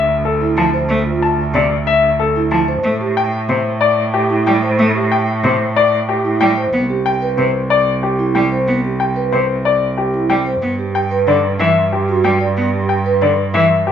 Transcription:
Already playing: D2 E5
0.25 A4
0.41 E4
0.57 F3 A5
0.74 C5
0.89 A3
1.06 F4
1.22 A5
1.54 C3 D5
1.87 E5
2.19 A4
2.36 E4
2.51 F3 A5
2.68 C5
2.84 A2 A3
3.01 G4
3.17 G5
3.49 C3 C5
3.81 D5
4.14 G4
4.30 E4
4.47 G3 G5
4.63 C5
4.79 A3
4.95 G4
5.12 G5
5.44 C3 C5
5.76 D5
6.09 G4
6.25 E4
6.41 G3 G5
6.57 C5
6.73 C2 B3
6.90 G4
7.06 G5
7.22 B4
7.38 C3 C5
7.70 D5
8.03 G4
8.19 E4
8.35 G3 G5
8.52 C5
8.68 B3
8.84 G4
9.00 G5
9.16 B4
9.32 C3 C5
9.65 D5
9.98 G4
10.14 E4
10.30 G3 G5
10.46 C5
10.62 G2 B3
10.79 G4
10.95 G5
11.11 B4
11.27 D3 D5
11.60 E3 E5
11.93 G4
12.09 F#4
12.24 G3 G5
12.41 D5
12.57 B3
12.74 G4
12.89 G5
13.06 B4
13.22 D3 D5
13.54 E3 E5
13.87 G4

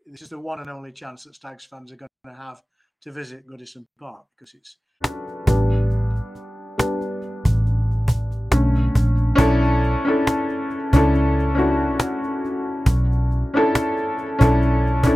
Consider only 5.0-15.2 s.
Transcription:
Already playing: C#4 D4 F#4 A4 B4 D5
5.04 cajon slap
5.28 cajon slap
5.47 A1 G3 B3 D4, cajon bass
5.90 cajon slap
6.16 cajon slap
6.35 cajon slap
6.78 G3 B3 D4, cajon slap
7.01 cajon slap
7.22 cajon slap
7.45 A1, cajon bass
7.66 cajon slap
7.91 cajon slap
8.08 cajon bass
8.31 cajon slap
8.51 B1 D3 A3 C#4, cajon slap
8.75 cajon slap
8.95 A#1, cajon bass
9.17 cajon slap
9.35 B1 C#4 D4 E4 A4, cajon bass
9.64 cajon slap
9.83 cajon slap
10.05 C#4 D4 E4 A4
10.27 cajon slap
10.49 cajon slap
10.70 cajon slap
10.93 C#2 C#4 D4 E4 A4, cajon bass
11.14 cajon slap
11.39 cajon slap
11.55 C#4 D4 E4 F#4, cajon slap
12.00 cajon slap
12.23 cajon slap
12.45 cajon slap
12.86 B1, cajon bass
13.12 cajon slap
13.31 cajon slap
13.54 C#4 D4 E4 A4
13.75 cajon slap
13.97 cajon slap
14.18 cajon slap
14.39 B1 C#4 D4 E4 A4, cajon bass
14.62 cajon slap
14.86 cajon slap
15.03 C#4 D4 E4 A4, cajon bass

